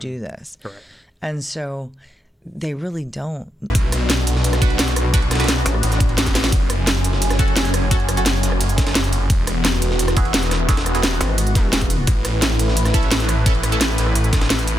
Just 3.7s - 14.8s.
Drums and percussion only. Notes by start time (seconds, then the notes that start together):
3.75 kick, closed hi-hat, ride
3.92 cross-stick, closed hi-hat, ride
4.10 snare, closed hi-hat, ride
4.27 closed hi-hat, ride
4.36 snare
4.44 closed hi-hat, ride
4.53 cross-stick, snare, closed hi-hat
4.62 kick, closed hi-hat, ride
4.70 ride
4.79 snare, closed hi-hat, ride
4.88 snare, closed hi-hat
4.96 cross-stick, closed hi-hat, ride
5.14 kick, closed hi-hat, ride
5.22 ride
5.31 cross-stick, snare, closed hi-hat, ride
5.35 snare, ride
5.40 snare, closed hi-hat, ride
5.44 snare, ride
5.48 snare, closed hi-hat, ride
5.66 snare, closed hi-hat, ride
5.74 cross-stick
5.83 closed hi-hat, ride
5.92 snare, closed hi-hat
6.00 kick, closed hi-hat, ride
6.09 ride
6.18 snare, closed hi-hat, ride
6.26 kick, snare, closed hi-hat
6.35 snare, closed hi-hat, ride
6.44 snare, ride
6.52 kick, closed hi-hat, ride
6.70 cross-stick, closed hi-hat, ride
6.87 snare, closed hi-hat, ride
7.04 closed hi-hat, ride
7.13 snare
7.22 closed hi-hat, ride
7.30 cross-stick, snare, closed hi-hat
7.39 kick, closed hi-hat, ride
7.48 ride
7.56 snare, closed hi-hat, ride
7.65 snare, closed hi-hat
7.74 cross-stick, closed hi-hat, ride
7.91 kick, closed hi-hat, ride
8.00 ride
8.09 cross-stick, closed hi-hat, ride
8.17 closed hi-hat
8.26 snare, closed hi-hat, ride
8.43 snare, closed hi-hat, ride
8.52 cross-stick
8.61 closed hi-hat, ride
8.69 closed hi-hat
8.78 kick, snare, closed hi-hat, ride
8.87 snare, ride
8.95 snare, closed hi-hat, ride
9.04 closed hi-hat
9.13 closed hi-hat, ride
9.30 kick, closed hi-hat, ride
9.47 cross-stick, closed hi-hat, ride
9.65 snare, closed hi-hat, ride
9.82 closed hi-hat, ride
9.91 snare
9.99 closed hi-hat, ride
10.08 cross-stick, snare, closed hi-hat
10.17 kick, closed hi-hat, ride
10.25 ride
10.34 snare, closed hi-hat, ride
10.43 snare, closed hi-hat
10.51 cross-stick, snare, closed hi-hat, ride
10.69 kick, snare, closed hi-hat, ride
10.77 snare, ride
10.86 cross-stick, closed hi-hat
10.95 snare, closed hi-hat, ride
11.03 snare, closed hi-hat, ride
11.21 snare, closed hi-hat, ride
11.29 cross-stick
11.38 closed hi-hat, ride
11.47 closed hi-hat
11.55 kick, snare, closed hi-hat, ride
11.73 snare, closed hi-hat, ride
11.81 kick, closed hi-hat
11.90 closed hi-hat, ride
12.07 kick, closed hi-hat, ride
12.25 cross-stick, closed hi-hat, ride
12.42 snare, closed hi-hat, ride
12.59 closed hi-hat, ride
12.68 snare
12.77 closed hi-hat, ride
12.85 cross-stick, snare, closed hi-hat
12.94 kick, closed hi-hat, ride
13.03 ride
13.11 snare, closed hi-hat, ride
13.20 snare, closed hi-hat
13.29 cross-stick, closed hi-hat, ride
13.46 kick, closed hi-hat, ride
13.55 ride
13.63 cross-stick, closed hi-hat, ride
13.72 closed hi-hat
13.81 snare, closed hi-hat, ride
13.98 snare, closed hi-hat, ride
14.07 cross-stick
14.15 closed hi-hat, ride
14.24 closed hi-hat
14.33 kick, snare, closed hi-hat, ride
14.41 snare, ride
14.50 snare, closed hi-hat, ride
14.59 closed hi-hat
14.67 closed hi-hat, ride